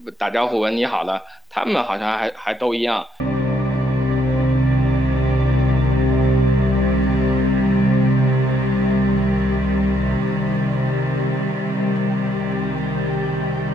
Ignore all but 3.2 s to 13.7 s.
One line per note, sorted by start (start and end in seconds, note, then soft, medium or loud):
3.20 10.20 C2 medium
3.20 10.20 C3 medium
3.20 13.74 C3 medium
3.20 13.74 D#3 medium
3.20 13.74 G3 medium
3.20 10.23 D4 medium
3.20 10.23 D5 medium
10.22 13.74 C2 medium
10.22 13.74 C3 medium
10.22 13.74 G4 medium
10.22 13.74 G5 medium